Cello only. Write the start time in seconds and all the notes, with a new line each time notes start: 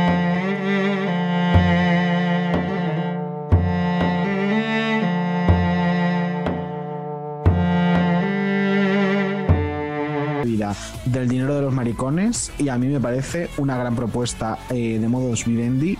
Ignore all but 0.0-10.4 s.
Already playing: F3
0.35 G3
0.60 G3
1.08 F3
2.68 G3
2.77 F3
2.87 D#3
2.97 F3
3.53 F3
4.24 G3
4.52 A3
5.02 F3
7.47 F3
8.22 G3
9.50 D3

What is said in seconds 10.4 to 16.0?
vida del dinero de los maricones y a mí me parece una gran propuesta eh, de modos vivendi